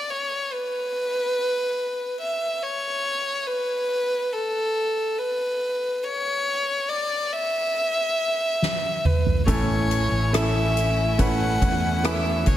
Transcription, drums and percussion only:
8.62 snare soft
9.05 mid tom medium
9.26 floor tom medium
9.48 kick medium
9.48 closed hi-hat medium
9.91 closed hi-hat medium
10.34 cross-stick medium
10.34 closed hi-hat medium
10.77 closed hi-hat medium
11.19 kick medium
11.19 closed hi-hat medium
11.62 kick medium
11.62 closed hi-hat medium
12.04 cross-stick medium
12.04 closed hi-hat medium
12.46 kick medium
12.46 closed hi-hat medium

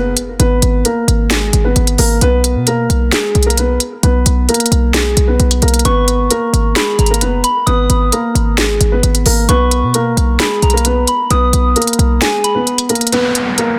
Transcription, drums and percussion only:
0.17 closed hi-hat medium
0.40 closed hi-hat medium
0.62 closed hi-hat medium
0.85 closed hi-hat medium
1.08 closed hi-hat medium
1.30 snare loud
1.30 closed hi-hat medium
1.53 closed hi-hat medium
1.76 closed hi-hat medium
1.87 closed hi-hat medium
1.98 open hi-hat medium
2.21 closed hi-hat medium
2.44 closed hi-hat medium
2.67 closed hi-hat medium
2.90 closed hi-hat medium
3.12 snare loud
3.12 closed hi-hat medium
3.35 closed hi-hat soft
3.43 closed hi-hat medium
3.50 closed hi-hat medium
3.57 closed hi-hat loud
3.80 closed hi-hat medium
4.03 closed hi-hat medium
4.26 closed hi-hat medium
4.49 closed hi-hat medium
4.54 closed hi-hat medium
4.60 closed hi-hat medium
4.66 closed hi-hat medium
4.72 closed hi-hat medium
4.94 snare loud
4.94 closed hi-hat medium
5.17 closed hi-hat medium
5.40 closed hi-hat medium
5.51 closed hi-hat medium
5.62 closed hi-hat soft
5.62 open hi-hat medium
5.68 closed hi-hat medium
5.74 closed hi-hat medium
5.79 closed hi-hat medium
5.85 closed hi-hat medium
6.08 closed hi-hat medium
6.30 closed hi-hat medium
6.54 closed hi-hat medium
6.76 snare loud
6.76 closed hi-hat medium
6.99 closed hi-hat soft
7.06 closed hi-hat medium
7.14 closed hi-hat medium
7.21 closed hi-hat loud
7.44 closed hi-hat medium
7.67 closed hi-hat medium
7.90 closed hi-hat medium
8.12 closed hi-hat medium
8.35 closed hi-hat medium
8.58 snare loud
8.58 closed hi-hat medium
8.81 closed hi-hat medium
9.03 closed hi-hat medium
9.15 closed hi-hat medium
9.26 open hi-hat medium
9.49 closed hi-hat medium
9.71 closed hi-hat medium
9.94 closed hi-hat medium
10.17 closed hi-hat medium
10.40 snare loud
10.40 closed hi-hat medium
10.62 closed hi-hat soft
10.70 closed hi-hat medium
10.77 closed hi-hat medium
10.85 closed hi-hat loud
11.07 closed hi-hat medium
11.30 closed hi-hat medium
11.53 closed hi-hat medium
11.76 closed hi-hat medium
11.82 closed hi-hat medium
11.87 closed hi-hat medium
11.93 closed hi-hat medium
11.99 closed hi-hat medium
12.21 snare loud
12.21 closed hi-hat medium
12.44 closed hi-hat medium
12.67 closed hi-hat medium
12.78 closed hi-hat medium
12.89 closed hi-hat soft
12.89 open hi-hat medium
12.95 closed hi-hat medium
13.01 closed hi-hat medium
13.07 closed hi-hat medium
13.12 closed hi-hat medium
13.35 closed hi-hat medium
13.58 closed hi-hat medium

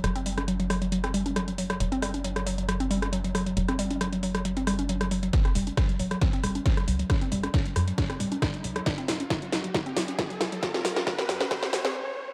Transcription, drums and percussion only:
0.04 cross-stick medium
0.04 closed hi-hat medium
0.16 closed hi-hat soft
0.26 open hi-hat loud
0.38 cross-stick medium
0.38 closed hi-hat soft
0.48 closed hi-hat medium
0.60 closed hi-hat soft
0.70 cross-stick medium
0.70 open hi-hat medium
0.82 closed hi-hat soft
0.92 closed hi-hat medium
1.04 cross-stick medium
1.04 closed hi-hat soft
1.14 open hi-hat loud
1.26 closed hi-hat soft
1.36 cross-stick medium
1.36 closed hi-hat medium
1.48 closed hi-hat soft
1.58 open hi-hat medium
1.70 cross-stick medium
1.70 closed hi-hat medium
1.80 closed hi-hat medium
1.92 closed hi-hat soft
2.02 cross-stick medium
2.02 open hi-hat loud
2.14 closed hi-hat soft
2.24 closed hi-hat medium
2.36 cross-stick medium
2.36 closed hi-hat medium
2.47 open hi-hat medium
2.58 closed hi-hat medium
2.69 cross-stick medium
2.69 closed hi-hat medium
2.80 closed hi-hat soft
2.91 open hi-hat loud
3.02 cross-stick medium
3.02 closed hi-hat medium
3.13 closed hi-hat medium
3.24 closed hi-hat soft
3.35 cross-stick medium
3.35 open hi-hat medium
3.46 closed hi-hat medium
3.57 closed hi-hat medium
3.68 cross-stick medium
3.68 closed hi-hat medium
3.79 open hi-hat loud
3.91 closed hi-hat medium
4.01 cross-stick medium
4.01 closed hi-hat medium
4.13 closed hi-hat medium
4.23 open hi-hat medium
4.35 cross-stick medium
4.35 closed hi-hat medium
4.45 closed hi-hat medium
4.57 closed hi-hat medium
4.67 cross-stick medium
4.67 open hi-hat loud
4.79 closed hi-hat medium
4.89 closed hi-hat medium
5.01 cross-stick medium
5.01 closed hi-hat medium
5.11 open hi-hat medium
5.23 closed hi-hat medium
5.33 kick loud
5.33 snare soft
5.33 closed hi-hat loud
5.45 cross-stick medium
5.45 closed hi-hat medium
5.55 open hi-hat loud
5.67 closed hi-hat medium
5.77 kick loud
5.77 cross-stick medium
5.77 snare soft
5.77 closed hi-hat loud
5.89 closed hi-hat medium
5.99 open hi-hat medium
6.11 cross-stick medium
6.11 closed hi-hat medium
6.21 kick loud
6.21 snare medium
6.21 closed hi-hat loud
6.33 closed hi-hat medium
6.44 cross-stick medium
6.44 open hi-hat loud
6.55 closed hi-hat medium
6.66 kick loud
6.66 snare medium
6.66 closed hi-hat medium
6.77 cross-stick medium
6.77 closed hi-hat medium
6.88 open hi-hat medium
6.99 closed hi-hat medium
7.10 kick loud
7.10 cross-stick medium
7.10 snare medium
7.10 closed hi-hat loud
7.21 closed hi-hat medium
7.32 open hi-hat loud
7.43 cross-stick medium
7.43 closed hi-hat medium
7.54 kick loud
7.54 snare medium
7.54 closed hi-hat loud
7.65 closed hi-hat medium
7.76 cross-stick medium
7.76 open hi-hat loud
7.88 closed hi-hat medium
7.98 kick loud
7.98 snare medium
7.98 closed hi-hat loud
8.10 cross-stick medium
8.10 closed hi-hat medium
8.20 open hi-hat loud
8.32 closed hi-hat medium
8.42 kick loud
8.42 cross-stick medium
8.42 snare medium
8.42 closed hi-hat loud
8.54 closed hi-hat medium
8.64 open hi-hat loud
8.76 cross-stick medium
8.76 closed hi-hat medium
8.86 kick loud
8.86 snare medium
8.86 closed hi-hat loud
8.98 closed hi-hat medium
9.08 snare medium
9.08 open hi-hat loud
9.20 closed hi-hat medium
9.30 kick loud
9.30 snare medium
9.30 closed hi-hat medium
9.42 closed hi-hat medium
9.52 snare medium
9.52 open hi-hat loud
9.64 closed hi-hat medium
9.74 kick loud
9.74 snare medium
9.74 closed hi-hat loud
9.86 closed hi-hat medium
9.97 snare medium
9.97 open hi-hat loud
10.08 closed hi-hat medium
10.19 kick loud
10.19 snare medium
10.19 closed hi-hat loud
10.30 closed hi-hat medium
10.41 snare medium
10.41 open hi-hat loud
10.52 closed hi-hat medium
10.63 kick loud
10.63 snare medium
10.63 closed hi-hat medium
10.74 snare medium
10.74 closed hi-hat medium
10.85 snare medium
10.85 open hi-hat loud
10.96 snare medium
10.96 closed hi-hat medium
11.07 kick loud
11.07 snare loud
11.07 closed hi-hat medium
11.19 snare medium
11.19 closed hi-hat medium
11.29 snare loud
11.29 open hi-hat medium
11.41 snare medium
11.41 closed hi-hat medium
11.51 kick loud
11.51 snare loud
11.51 closed hi-hat medium
11.63 snare medium
11.63 closed hi-hat medium
11.73 snare loud
11.73 open hi-hat loud
11.85 snare medium
11.85 closed hi-hat medium

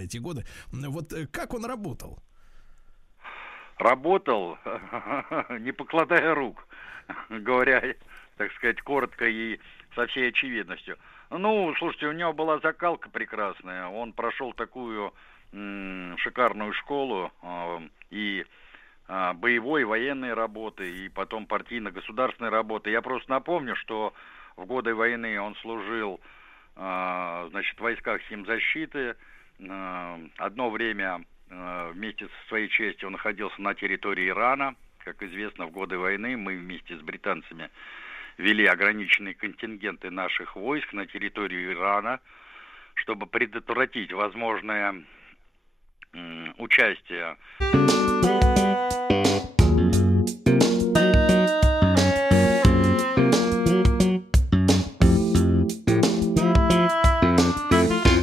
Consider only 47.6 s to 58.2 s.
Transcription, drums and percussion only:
47.88 snare medium
47.88 closed hi-hat medium
48.08 closed hi-hat soft
48.23 closed hi-hat medium
48.42 kick medium
48.42 closed hi-hat soft
48.56 closed hi-hat medium
48.90 closed hi-hat medium
49.24 snare medium
49.24 closed hi-hat medium
49.59 kick medium
49.59 snare soft
49.59 closed hi-hat medium
49.93 closed hi-hat medium
50.27 closed hi-hat medium
50.46 closed hi-hat soft
50.60 snare loud
50.60 closed hi-hat medium
50.80 closed hi-hat soft
50.95 closed hi-hat medium
51.14 kick medium
51.29 closed hi-hat medium
51.47 closed hi-hat soft
51.62 kick medium
51.62 closed hi-hat soft
51.97 snare medium
51.97 closed hi-hat medium
52.16 closed hi-hat soft
52.31 open hi-hat medium
52.65 kick loud
52.65 closed hi-hat medium
52.84 closed hi-hat soft
52.99 closed hi-hat medium
53.32 snare loud
53.32 closed hi-hat medium
53.51 closed hi-hat soft
53.66 closed hi-hat medium
53.85 kick medium
53.85 closed hi-hat soft
54.00 closed hi-hat medium
54.34 kick medium
54.34 closed hi-hat medium
54.68 snare medium
54.68 closed hi-hat medium
55.02 kick medium
55.02 open hi-hat medium
55.35 closed hi-hat medium
55.69 closed hi-hat medium
55.88 closed hi-hat soft
56.03 snare loud
56.03 closed hi-hat medium
56.22 closed hi-hat soft
56.37 closed hi-hat medium
56.55 kick medium
56.71 closed hi-hat medium
56.89 closed hi-hat soft
57.04 kick medium
57.04 closed hi-hat medium
57.38 snare medium
57.38 closed hi-hat medium
57.57 closed hi-hat soft
57.72 open hi-hat medium
58.05 kick medium
58.05 snare medium

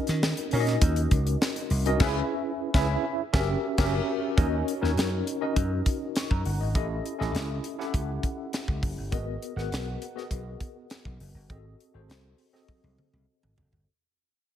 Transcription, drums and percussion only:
0.07 snare soft
0.07 closed hi-hat medium
0.23 snare loud
0.37 closed hi-hat medium
0.51 open hi-hat medium
0.67 snare soft
0.67 closed hi-hat medium
0.81 kick loud
0.81 closed hi-hat loud
0.96 closed hi-hat medium
1.11 kick medium
1.11 closed hi-hat medium
1.27 closed hi-hat medium
1.42 snare loud
1.56 closed hi-hat medium
1.70 open hi-hat medium
1.86 closed hi-hat medium
2.00 kick loud
2.00 snare loud
2.00 crash medium
2.74 kick loud
2.74 snare loud
3.34 kick loud
3.34 snare loud
3.78 kick loud
3.78 snare loud
3.78 crash medium
4.38 kick loud
4.38 closed hi-hat medium
4.68 closed hi-hat medium
4.84 snare soft
4.97 snare loud
4.97 closed hi-hat medium
5.27 closed hi-hat medium
5.56 kick medium
5.56 closed hi-hat loud
5.86 kick loud
5.86 closed hi-hat medium
6.16 snare loud
6.16 closed hi-hat medium
6.31 kick medium
6.45 open hi-hat medium
6.75 kick loud
6.75 closed hi-hat medium
7.06 closed hi-hat medium
7.21 snare soft
7.35 snare loud
7.35 closed hi-hat medium
7.64 closed hi-hat medium
7.80 snare soft
7.94 kick medium
7.94 closed hi-hat loud
8.23 kick medium
8.23 closed hi-hat medium
8.53 snare loud
8.53 closed hi-hat medium
8.68 kick loud
8.83 kick loud
8.83 open hi-hat medium
9.12 kick loud
9.12 closed hi-hat medium
9.42 closed hi-hat medium
9.58 snare soft
9.72 snare loud
9.72 closed hi-hat medium
10.02 closed hi-hat medium
10.18 snare soft
10.31 kick medium
10.31 closed hi-hat loud
10.60 kick medium
10.60 closed hi-hat medium
10.90 snare loud
10.90 closed hi-hat medium
11.05 kick medium
11.20 open hi-hat medium
11.50 kick loud
11.50 closed hi-hat medium
11.80 closed hi-hat medium
12.10 snare loud
12.10 closed hi-hat medium
12.38 open hi-hat medium
12.55 snare soft
12.68 kick medium
12.68 high tom medium
12.84 high tom medium
12.98 mid tom medium
13.14 mid tom medium
13.43 mid tom medium
13.58 floor tom loud
13.73 floor tom medium

